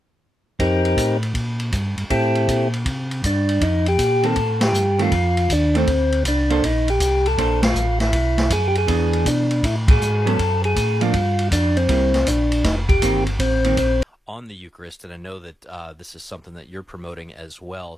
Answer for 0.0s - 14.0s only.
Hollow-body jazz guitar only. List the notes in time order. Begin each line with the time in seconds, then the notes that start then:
4.23 D#3 A#3 C4
4.99 D#3 A3 C4
5.74 D#3 A3 C4
6.50 A#3 D4 A4 C5
7.38 A#3 D4 A4 C5
8.87 E3 B3 D4 G#4
10.25 F#3 B3 C#4
11.01 F3 A#3 D4
11.89 G3 A#3 E4
13.02 D#3 A#3 C4
13.65 D#3 A#3 C4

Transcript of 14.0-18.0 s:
on the Eucharist. And I know that uh, this is something that you're promoting as well.